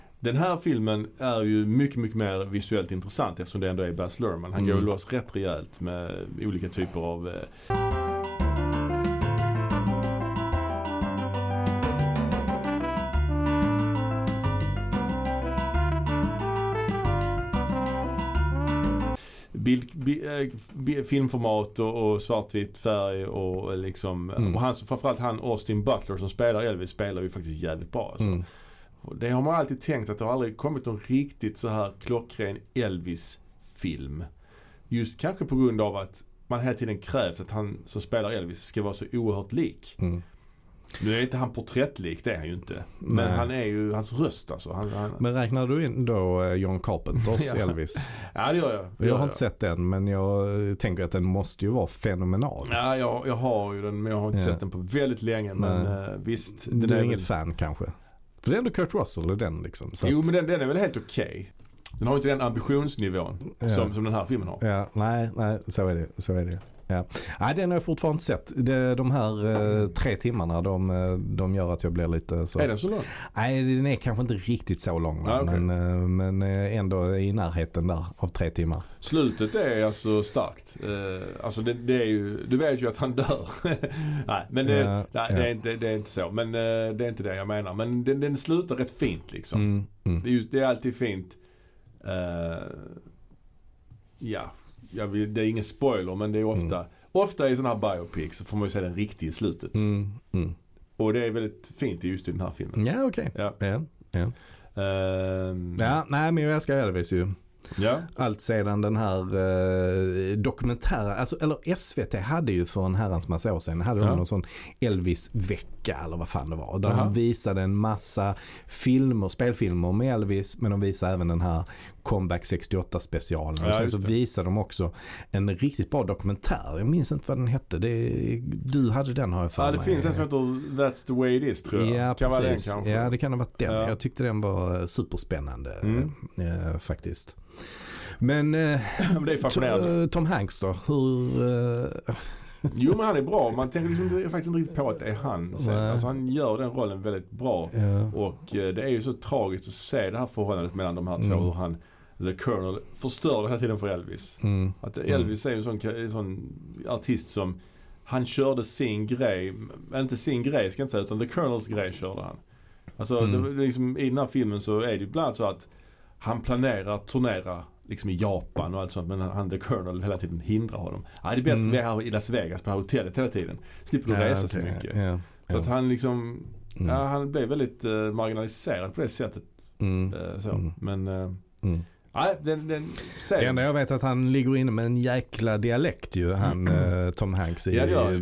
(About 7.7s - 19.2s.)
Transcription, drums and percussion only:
7.74 high conga, low agogo
7.91 high conga, low agogo
8.07 high conga
8.23 high conga, low agogo
8.40 high conga, low timbale, low agogo
8.56 high conga, low agogo
8.72 high conga, low agogo
8.89 high conga
9.05 high conga, low agogo
9.21 high conga, low conga, low agogo
9.38 high conga, low conga, low agogo
9.54 high conga
9.70 high conga, low timbale, low agogo
9.87 high conga, low agogo
10.03 high conga, low agogo
10.20 high conga
10.36 high conga, low agogo
10.52 high conga, low agogo
10.69 high conga
10.85 high conga, low agogo
11.01 high conga, low agogo
11.18 high conga, low agogo
11.34 high conga, low agogo
11.51 high conga
11.66 high conga, low agogo
11.83 high conga, low conga, high timbale, low agogo
11.99 high conga, low conga, low agogo
12.15 high conga, low timbale
12.31 high conga, low timbale, low agogo
12.48 high conga, low timbale, low agogo
12.64 high conga, low agogo
12.81 high conga
12.97 high conga, low agogo
13.13 high conga, low agogo
13.29 high conga
13.46 high conga, low agogo
13.62 high conga, low timbale, low agogo
13.79 high conga, low agogo
13.95 high conga, low agogo
14.12 high conga
14.27 high conga, low agogo
14.44 high conga, low conga, low agogo
14.60 high conga, low conga, low agogo
14.76 high conga
14.93 high conga, low timbale, low agogo
15.09 high conga, low agogo
15.25 high conga, low agogo
15.41 high conga
15.58 high conga, low agogo
15.74 high conga, low agogo
15.90 high conga
16.06 high conga, low agogo
16.23 high conga, low agogo
16.39 high conga, low agogo
16.56 high conga, low agogo
16.72 high conga
16.88 high conga, low agogo
17.05 high conga, low conga, low agogo
17.21 high conga, low agogo
17.37 high conga
17.53 high conga, low agogo
17.69 high conga, low agogo
17.86 high conga, low agogo
18.02 high conga
18.18 high conga, low agogo
18.34 high conga, low agogo
18.50 high conga
18.67 high conga, low agogo
18.83 high conga, low timbale, low agogo
19.00 high conga, low agogo

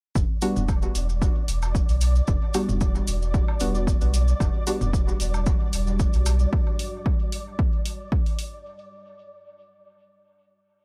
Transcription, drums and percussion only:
0.15 kick, mid tom, cabasa
0.42 open hi-hat, cabasa
0.56 mid tom, cabasa
0.68 kick, cabasa, low woodblock
0.82 cabasa
0.95 open hi-hat, cabasa
1.09 cabasa
1.22 kick, cabasa
1.48 open hi-hat, cabasa
1.62 cabasa, low woodblock
1.75 kick, cabasa
1.89 open hi-hat, cabasa
2.01 open hi-hat, cabasa
2.15 cabasa
2.27 kick, mid tom, cabasa
2.54 open hi-hat, cabasa, low woodblock
2.69 mid tom, cabasa
2.81 kick, cabasa
2.95 cabasa
3.07 open hi-hat, cabasa
3.22 cabasa
3.34 kick, cabasa
3.48 low woodblock
3.60 open hi-hat, cabasa
3.75 cabasa
3.87 kick, cabasa
4.01 open hi-hat, cabasa
4.14 open hi-hat, cabasa
4.28 cabasa
4.40 kick, mid tom, cabasa, low woodblock
4.67 open hi-hat, cabasa
4.81 mid tom, cabasa
4.93 kick, cabasa
5.08 cabasa
5.20 open hi-hat, cabasa
5.34 cabasa, low woodblock
5.46 kick, cabasa
5.73 open hi-hat, cabasa
5.87 cabasa
5.99 kick, cabasa
6.13 open hi-hat, cabasa
6.26 open hi-hat, cabasa, low woodblock
6.39 cabasa
6.53 kick
6.79 open hi-hat
7.06 kick
7.32 open hi-hat
7.59 kick
7.86 open hi-hat
8.12 kick
8.26 open hi-hat
8.39 open hi-hat

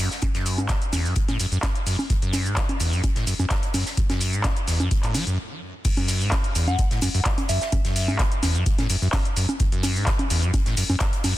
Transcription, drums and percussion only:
0.11 snare, shaker
0.22 kick, closed hi-hat, high conga, shaker
0.35 snare, closed hi-hat, shaker
0.46 closed hi-hat, open hi-hat, shaker
0.58 closed hi-hat, high conga, shaker
0.69 kick, snare, clap, closed hi-hat, shaker
0.82 closed hi-hat, shaker
0.92 snare, closed hi-hat, open hi-hat, high conga, shaker
1.05 shaker
1.16 kick, closed hi-hat, shaker
1.28 snare, closed hi-hat, high conga, shaker
1.40 closed hi-hat, open hi-hat, shaker
1.52 closed hi-hat, shaker
1.63 kick, snare, clap, closed hi-hat, high conga, shaker
1.75 closed hi-hat, shaker
1.86 closed hi-hat, open hi-hat, shaker
1.99 high conga, shaker
2.10 kick, closed hi-hat, shaker
2.22 closed hi-hat, shaker
2.33 snare, closed hi-hat, open hi-hat, high conga, shaker
2.46 closed hi-hat, shaker
2.56 kick, snare, clap, closed hi-hat, shaker
2.69 closed hi-hat, high conga, shaker
2.80 closed hi-hat, open hi-hat, shaker
2.93 shaker
3.04 kick, closed hi-hat, high conga, shaker
3.16 snare, closed hi-hat, shaker
3.27 closed hi-hat, open hi-hat, shaker
3.39 high conga, shaker
3.50 kick, snare, clap, closed hi-hat, shaker
3.63 closed hi-hat, shaker
3.74 closed hi-hat, open hi-hat, high conga, shaker
3.86 snare, shaker
3.97 kick, closed hi-hat, shaker
4.10 snare, closed hi-hat, high conga, shaker
4.21 closed hi-hat, open hi-hat, shaker
4.33 closed hi-hat, shaker
4.44 kick, snare, clap, closed hi-hat, high conga, shaker
4.56 closed hi-hat, shaker
4.68 snare, closed hi-hat, open hi-hat, shaker
4.80 closed hi-hat, high conga, shaker
4.91 kick, closed hi-hat, shaker
5.03 clap, closed hi-hat, shaker
5.14 snare, closed hi-hat, open hi-hat, high conga, shaker
5.27 closed hi-hat, shaker
5.85 kick, closed hi-hat, crash, shaker
5.97 closed hi-hat, high conga, shaker
6.08 snare, closed hi-hat, open hi-hat, shaker
6.21 shaker
6.31 kick, snare, clap, closed hi-hat, high conga, shaker
6.44 closed hi-hat, shaker
6.55 closed hi-hat, open hi-hat, shaker
6.68 closed hi-hat, high conga, shaker
6.79 kick, closed hi-hat, shaker
6.91 snare, closed hi-hat, shaker
7.01 closed hi-hat, open hi-hat, high conga, shaker
7.14 open hi-hat, shaker
7.25 kick, snare, clap, closed hi-hat, shaker
7.38 closed hi-hat, high conga, shaker
7.49 closed hi-hat, open hi-hat, shaker
7.61 snare, closed hi-hat, shaker
7.72 kick, closed hi-hat, high conga, shaker
7.85 snare, closed hi-hat, shaker
7.96 closed hi-hat, open hi-hat, shaker
8.08 high conga, shaker
8.19 kick, snare, clap, closed hi-hat, shaker
8.32 closed hi-hat, shaker
8.43 snare, closed hi-hat, open hi-hat, high conga, shaker
8.55 closed hi-hat, shaker
8.66 kick, closed hi-hat, shaker
8.78 snare, closed hi-hat, high conga, shaker
8.89 closed hi-hat, open hi-hat, shaker
9.02 shaker
9.13 kick, snare, clap, closed hi-hat, open hi-hat, high conga, shaker
9.25 closed hi-hat, shaker
9.36 closed hi-hat, open hi-hat, shaker
9.49 closed hi-hat, high conga, shaker
9.60 kick, closed hi-hat, shaker
9.72 closed hi-hat, shaker
9.83 snare, closed hi-hat, open hi-hat, high conga, shaker
9.96 shaker
10.06 kick, snare, clap, closed hi-hat, shaker
10.19 closed hi-hat, high conga, shaker
10.30 closed hi-hat, open hi-hat, shaker
10.43 closed hi-hat, shaker
10.54 kick, closed hi-hat, high conga, shaker
10.66 snare, closed hi-hat, shaker
10.77 closed hi-hat, open hi-hat, shaker
10.90 open hi-hat, high conga, shaker
11.00 kick, snare, clap, closed hi-hat, shaker
11.13 closed hi-hat, shaker
11.24 closed hi-hat, open hi-hat, high conga, shaker

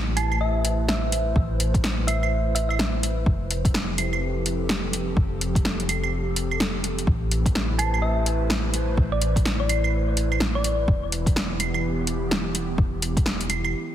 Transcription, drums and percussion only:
0.17 closed hi-hat, claves
0.32 claves
0.65 closed hi-hat
0.89 snare
1.12 closed hi-hat
1.36 kick
1.60 closed hi-hat
1.74 kick, closed hi-hat
1.84 snare
2.08 closed hi-hat, claves
2.23 claves
2.56 closed hi-hat
2.70 claves
2.79 snare
3.03 closed hi-hat
3.26 kick
3.51 closed hi-hat
3.65 kick, closed hi-hat
3.74 snare
3.98 closed hi-hat, claves
4.13 claves
4.46 closed hi-hat
4.69 snare
4.93 closed hi-hat
5.17 kick
5.41 closed hi-hat
5.55 kick, closed hi-hat
5.65 snare
5.80 closed hi-hat
5.89 closed hi-hat, claves
6.04 claves
6.36 closed hi-hat
6.51 claves
6.60 snare
6.84 closed hi-hat
6.99 closed hi-hat
7.07 kick
7.31 closed hi-hat
7.46 kick, closed hi-hat
7.55 snare
7.79 closed hi-hat, claves
7.94 claves
8.26 closed hi-hat
8.50 snare
8.74 closed hi-hat
8.97 kick
9.22 closed hi-hat
9.36 kick, closed hi-hat
9.45 snare
9.69 closed hi-hat, claves
9.84 claves
10.17 closed hi-hat
10.32 claves
10.40 snare
10.64 closed hi-hat
10.88 kick
11.12 closed hi-hat
11.26 kick, closed hi-hat
11.36 snare
11.60 closed hi-hat, claves
11.74 claves
12.07 closed hi-hat
12.31 snare
12.55 closed hi-hat
12.78 kick
13.02 closed hi-hat
13.17 kick, closed hi-hat
13.26 snare
13.41 closed hi-hat
13.50 closed hi-hat, claves
13.64 claves

